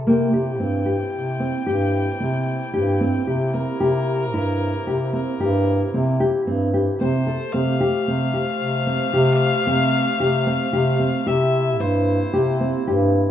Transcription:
0.07 C3 A#3 E4 G5
0.33 G4
0.60 G2 C4
0.86 G4
1.13 C3
1.40 C4
1.66 G2 G4
2.20 C3 C4
2.73 G2 G4
3.01 C4
3.27 C3 G4
3.54 C4 A#4
3.80 C3 G4
4.33 G2 E4
4.87 C3 G4
5.13 C4 A#4
5.40 G2 G4
5.94 C3 C4
6.20 G4
6.47 G2 C4
6.74 G4
7.00 C3 C4 C5
7.27 A4
7.52 C3 F3 A3 C4 G4 F5
7.80 G4
8.06 C3 C4
8.34 G4
8.60 C3
8.87 C4
9.13 C3 G4
9.66 C3 C4
10.19 C3 G4
10.47 C4
10.73 C3 G4
10.99 C4
11.26 C3 A#3 E4 G4 E5
11.80 G2 E4 C5
12.33 C3 G4
12.60 C4
12.87 G2 G4

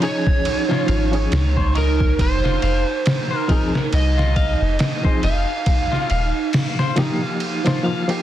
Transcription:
Already playing: D#4
0.00 F3 C#4 D#4 G#4, ride
0.05 C#5
0.27 kick
0.45 ride
0.69 F3 C#4 D#4 F4 C#5, snare
0.87 G#1 F3 C#4 D#4 F4 F5, ride
1.12 F3 C#4 D#4 G#4, ride
1.32 C#2, snare, ride
1.57 C5, kick
1.75 D#4 A#4, ride
2.00 kick
2.19 F1 C5, kick, ride
2.44 F4, snare
2.62 F1 F5, ride
3.06 snare, ride
3.31 C5
3.38 A#4
3.48 F3 C4 D#4 G#4, kick, ride
3.75 snare
3.93 C2 D#5, ride
4.17 F4, snare
4.36 F5, kick, ride
4.62 F1
4.79 snare, ride
5.03 F3 C4 D#4 G#4 C5, kick
5.23 F1 D#4 F5, ride
5.66 kick, ride
5.92 F4, snare
6.10 D#1 F5, ride
6.53 snare, open hi-hat
6.79 C5, snare
6.96 F3 A#3 D#4 G4, snare, ride
7.40 ride
7.64 F3 A#3 D#4 F4 C5, snare, ride
7.83 F3 A#3 D#4 F4 F5
8.08 F3 A#3 D#4 G4, ride

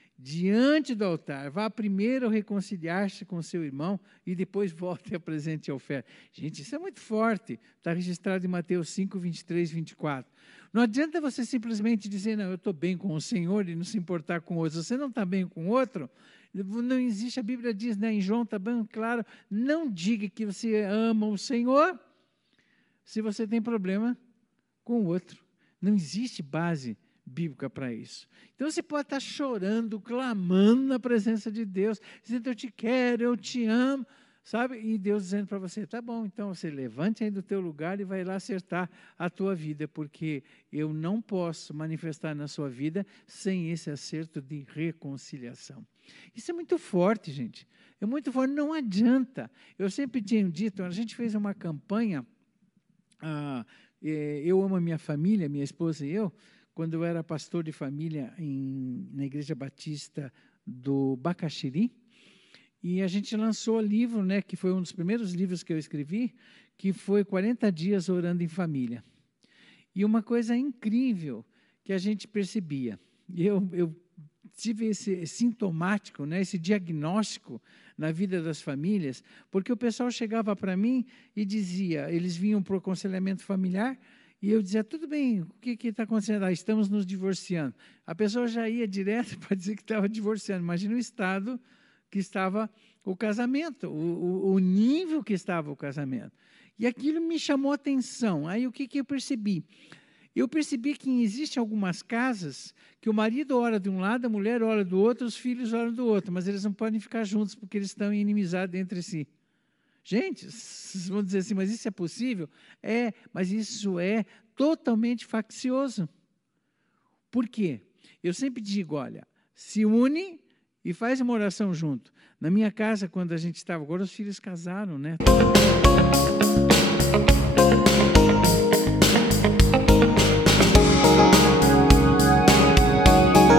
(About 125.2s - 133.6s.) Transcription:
Already playing: G#3 C4 F4 A#4
125.26 F1 G#3 C4 F4 C5, muted clean electric guitar stroke, kick, closed hi-hat
125.40 A#3
125.55 F1 G#3, snare, closed hi-hat
125.69 muted clean electric guitar stroke
125.83 C#2 G#3 C#4 F4 C#5, kick, closed hi-hat
125.98 F3
126.13 C#4, closed hi-hat
126.27 muted clean electric guitar stroke
126.41 G#3, closed hi-hat
126.56 C#2
126.70 A#3, snare, closed hi-hat
127.00 C#2, muted clean electric guitar stroke, closed hi-hat
127.14 G#3
127.28 C#2 C#4, kick, closed hi-hat
127.57 C#2 G#3 C#4 F4 C5, muted clean electric guitar stroke, closed hi-hat
127.72 A#3
127.86 C#2, snare, closed hi-hat
128.01 G#3
128.15 G#1 G#3 C4 D#4 A#4, muted clean electric guitar stroke, kick, closed hi-hat
128.29 G#3
128.43 F3, closed hi-hat
128.73 G#3, closed hi-hat
128.87 G#1, muted clean electric guitar stroke
129.02 snare, closed hi-hat
129.16 A#3
129.30 G#1, muted clean electric guitar stroke, closed hi-hat
129.45 G#3
129.60 G#1, kick, closed hi-hat
129.74 C4
129.88 G#1 G#3 C4 D#4 A#4, muted clean electric guitar stroke, kick, closed hi-hat
130.02 A#3
130.17 G#1 G#3, snare
130.31 muted clean electric guitar stroke
130.46 G#1, snare
130.60 F3, snare
130.74 C#2 D#3 F#3 C#4 D#4 G#4 C#5 F#5 G#5 D#6, kick, crash
131.03 C#2 F#3 C#4 D#4 A#4, closed hi-hat
131.18 F#3 C4 D#4 G#4
131.25 C#4
131.33 C#2, snare, closed hi-hat
131.62 C#2, closed hi-hat
131.90 C#2, kick, closed hi-hat
132.19 C#2, closed hi-hat
132.48 C#2, snare, closed hi-hat
132.77 C2, kick, closed hi-hat
133.05 C#2 F#3 C#4 D#4 F#4, kick, closed hi-hat
133.34 C#2 F#3 C#4 D#4 G#4, closed hi-hat
133.49 F#3 C#4 D#4 A#4

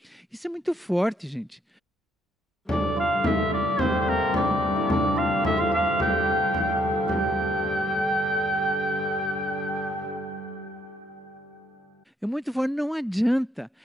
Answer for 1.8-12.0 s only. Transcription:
2.69 G2 D3 D4 D5, frame drum
2.96 F4 F5
3.24 E4 E5, frame drum
3.53 D5
3.79 C4 C5, frame drum
4.00 C5
4.08 A#3 A#4
4.34 D4 D5, frame drum
4.76 E4
4.90 D4 D5, frame drum
5.16 F4 F5
5.44 E4 E5, frame drum
5.57 F4 F5
5.71 F4 F5
5.99 G4 G5, frame drum
6.54 frame drum
7.08 G2 D3 G4 G5, frame drum

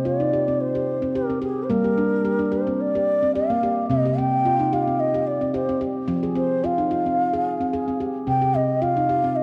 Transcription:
Already playing: C3
0.05 F4 D5
0.20 D#4
0.34 G4
0.48 C4
0.61 C5
0.75 G4
1.02 C4
1.16 G4 A#4
1.30 C4
1.42 G4 G#4
1.64 C5
1.70 G3 A#3 A#4
1.84 G4
1.97 D4
2.25 G4
2.39 D4
2.52 G4 C5
2.67 C4
2.81 D5
2.95 G4
3.23 C4
3.35 G4 F5
3.50 A#3
3.63 G4
3.90 C3 C4 D#5
4.05 G4
4.18 C4 G5
4.45 F4
4.60 D#4
4.73 G4 F5
4.88 C4
5.00 D#5
5.14 G4
5.27 D5
5.41 C4
5.54 G4 C5
5.69 C4
5.81 G4
6.08 F3 C4
6.23 G#4
6.36 C4 C5
6.64 F4 F5
6.78 D#4
6.91 F4
7.06 C4
7.33 G#4
7.61 C4
7.73 G#4
7.88 C4
8.00 G4
8.27 C3 C4 G5
8.42 G4
8.55 C4 D#5
8.82 F4 F5
8.97 D#4
9.09 G4
9.24 C4
9.36 D#5

